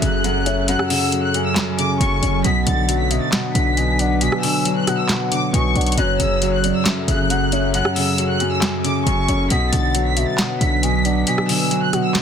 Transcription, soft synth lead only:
0, 0, Header, 1, 2, 480
1, 0, Start_track
1, 0, Key_signature, 3, "minor"
1, 0, Tempo, 441176
1, 741, Time_signature, 4, 2, 24, 8
1, 13292, End_track
2, 0, Start_track
2, 0, Title_t, "Soft synth lead"
2, 0, Program_c, 0, 80
2, 0, Note_on_c, 0, 76, 91
2, 232, Note_off_c, 0, 76, 0
2, 262, Note_on_c, 0, 78, 97
2, 490, Note_off_c, 0, 78, 0
2, 497, Note_on_c, 0, 76, 89
2, 727, Note_off_c, 0, 76, 0
2, 741, Note_on_c, 0, 78, 97
2, 1418, Note_off_c, 0, 78, 0
2, 1464, Note_on_c, 0, 80, 94
2, 2619, Note_off_c, 0, 80, 0
2, 2661, Note_on_c, 0, 78, 107
2, 3338, Note_off_c, 0, 78, 0
2, 3379, Note_on_c, 0, 76, 90
2, 3608, Note_off_c, 0, 76, 0
2, 3620, Note_on_c, 0, 78, 90
2, 4072, Note_off_c, 0, 78, 0
2, 4098, Note_on_c, 0, 80, 85
2, 4327, Note_off_c, 0, 80, 0
2, 4342, Note_on_c, 0, 78, 86
2, 4570, Note_off_c, 0, 78, 0
2, 4584, Note_on_c, 0, 80, 120
2, 5259, Note_off_c, 0, 80, 0
2, 5304, Note_on_c, 0, 78, 88
2, 5980, Note_off_c, 0, 78, 0
2, 6022, Note_on_c, 0, 80, 97
2, 6249, Note_off_c, 0, 80, 0
2, 6266, Note_on_c, 0, 78, 93
2, 6492, Note_off_c, 0, 78, 0
2, 6501, Note_on_c, 0, 73, 110
2, 7178, Note_off_c, 0, 73, 0
2, 7221, Note_on_c, 0, 74, 94
2, 7449, Note_off_c, 0, 74, 0
2, 7463, Note_on_c, 0, 76, 90
2, 7913, Note_off_c, 0, 76, 0
2, 7944, Note_on_c, 0, 78, 100
2, 8171, Note_off_c, 0, 78, 0
2, 8181, Note_on_c, 0, 76, 82
2, 8409, Note_off_c, 0, 76, 0
2, 8422, Note_on_c, 0, 78, 96
2, 9099, Note_off_c, 0, 78, 0
2, 9144, Note_on_c, 0, 80, 94
2, 10299, Note_off_c, 0, 80, 0
2, 10341, Note_on_c, 0, 78, 109
2, 11018, Note_off_c, 0, 78, 0
2, 11061, Note_on_c, 0, 76, 85
2, 11289, Note_off_c, 0, 76, 0
2, 11302, Note_on_c, 0, 78, 92
2, 11753, Note_off_c, 0, 78, 0
2, 11780, Note_on_c, 0, 80, 85
2, 12009, Note_off_c, 0, 80, 0
2, 12024, Note_on_c, 0, 78, 87
2, 12251, Note_off_c, 0, 78, 0
2, 12268, Note_on_c, 0, 80, 119
2, 12942, Note_off_c, 0, 80, 0
2, 12986, Note_on_c, 0, 78, 89
2, 13292, Note_off_c, 0, 78, 0
2, 13292, End_track
0, 0, End_of_file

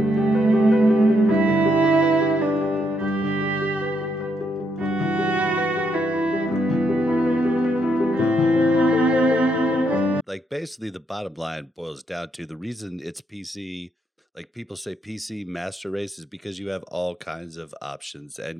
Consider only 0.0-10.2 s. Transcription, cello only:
0, 0, Header, 1, 2, 480
1, 0, Start_track
1, 0, Key_signature, 1, "major"
1, 0, Tempo, 562852
1, 1097, Time_signature, 3, 2, 24, 8
1, 2056, Tempo, 593472
1, 4456, Tempo, 559180
1, 7336, Tempo, 595238
1, 8526, End_track
2, 0, Start_track
2, 0, Title_t, "Cello"
2, 0, Program_c, 0, 42
2, 0, Note_on_c, 0, 57, 126
2, 1100, Note_on_c, 0, 64, 127
2, 1113, Note_off_c, 0, 57, 0
2, 2058, Note_on_c, 0, 62, 97
2, 2070, Note_off_c, 0, 64, 0
2, 2539, Note_off_c, 0, 62, 0
2, 2544, Note_on_c, 0, 67, 100
2, 3485, Note_off_c, 0, 67, 0
2, 3981, Note_on_c, 0, 66, 110
2, 4939, Note_on_c, 0, 64, 91
2, 4952, Note_off_c, 0, 66, 0
2, 5411, Note_off_c, 0, 64, 0
2, 5416, Note_on_c, 0, 59, 116
2, 6829, Note_off_c, 0, 59, 0
2, 6851, Note_on_c, 0, 60, 127
2, 8257, Note_off_c, 0, 60, 0
2, 8272, Note_on_c, 0, 62, 117
2, 8526, Note_off_c, 0, 62, 0
2, 8526, End_track
0, 0, End_of_file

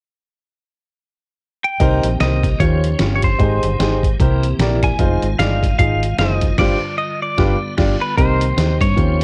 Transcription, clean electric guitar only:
0, 0, Header, 1, 2, 480
1, 0, Start_track
1, 0, Key_signature, -3, "minor"
1, 0, Tempo, 398142
1, 252, Time_signature, 4, 2, 24, 8
1, 11139, End_track
2, 0, Start_track
2, 0, Title_t, "Clean electric guitar"
2, 0, Program_c, 0, 27
2, 1982, Note_on_c, 0, 79, 104
2, 2654, Note_off_c, 0, 79, 0
2, 2659, Note_on_c, 0, 75, 80
2, 3134, Note_on_c, 0, 73, 82
2, 3151, Note_off_c, 0, 75, 0
2, 3790, Note_off_c, 0, 73, 0
2, 3805, Note_on_c, 0, 73, 55
2, 3903, Note_off_c, 0, 73, 0
2, 3908, Note_on_c, 0, 72, 73
2, 4817, Note_off_c, 0, 72, 0
2, 5834, Note_on_c, 0, 80, 102
2, 6493, Note_off_c, 0, 80, 0
2, 6498, Note_on_c, 0, 77, 88
2, 6943, Note_off_c, 0, 77, 0
2, 6976, Note_on_c, 0, 77, 91
2, 7457, Note_off_c, 0, 77, 0
2, 7462, Note_on_c, 0, 75, 80
2, 7938, Note_off_c, 0, 75, 0
2, 7943, Note_on_c, 0, 74, 80
2, 8409, Note_off_c, 0, 74, 0
2, 8414, Note_on_c, 0, 75, 81
2, 8705, Note_off_c, 0, 75, 0
2, 8709, Note_on_c, 0, 74, 71
2, 9332, Note_off_c, 0, 74, 0
2, 9662, Note_on_c, 0, 71, 68
2, 9851, Note_off_c, 0, 71, 0
2, 9856, Note_on_c, 0, 72, 79
2, 10573, Note_off_c, 0, 72, 0
2, 10625, Note_on_c, 0, 73, 88
2, 11139, Note_off_c, 0, 73, 0
2, 11139, End_track
0, 0, End_of_file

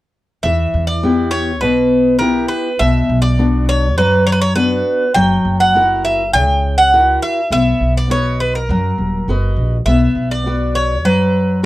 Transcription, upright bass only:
0, 0, Header, 1, 2, 480
1, 0, Start_track
1, 0, Tempo, 589391
1, 362, Time_signature, 4, 2, 24, 8
1, 9489, End_track
2, 0, Start_track
2, 0, Title_t, "Upright bass"
2, 0, Program_c, 0, 32
2, 359, Note_on_c, 0, 40, 91
2, 528, Note_off_c, 0, 40, 0
2, 602, Note_on_c, 0, 40, 82
2, 1318, Note_off_c, 0, 40, 0
2, 1318, Note_on_c, 0, 35, 79
2, 1990, Note_off_c, 0, 35, 0
2, 2279, Note_on_c, 0, 35, 90
2, 2447, Note_off_c, 0, 35, 0
2, 2517, Note_on_c, 0, 35, 85
2, 3243, Note_off_c, 0, 35, 0
2, 3243, Note_on_c, 0, 42, 82
2, 3913, Note_off_c, 0, 42, 0
2, 4198, Note_on_c, 0, 30, 82
2, 4366, Note_off_c, 0, 30, 0
2, 4437, Note_on_c, 0, 30, 79
2, 5157, Note_on_c, 0, 37, 77
2, 5169, Note_off_c, 0, 30, 0
2, 5829, Note_off_c, 0, 37, 0
2, 6114, Note_on_c, 0, 35, 75
2, 6283, Note_off_c, 0, 35, 0
2, 6358, Note_on_c, 0, 35, 71
2, 7077, Note_on_c, 0, 42, 92
2, 7089, Note_off_c, 0, 35, 0
2, 7246, Note_off_c, 0, 42, 0
2, 7314, Note_on_c, 0, 27, 72
2, 7532, Note_off_c, 0, 27, 0
2, 7556, Note_on_c, 0, 30, 75
2, 7773, Note_off_c, 0, 30, 0
2, 7791, Note_on_c, 0, 34, 79
2, 8010, Note_off_c, 0, 34, 0
2, 8029, Note_on_c, 0, 35, 84
2, 8200, Note_off_c, 0, 35, 0
2, 8266, Note_on_c, 0, 35, 76
2, 8994, Note_off_c, 0, 35, 0
2, 8994, Note_on_c, 0, 42, 78
2, 9489, Note_off_c, 0, 42, 0
2, 9489, End_track
0, 0, End_of_file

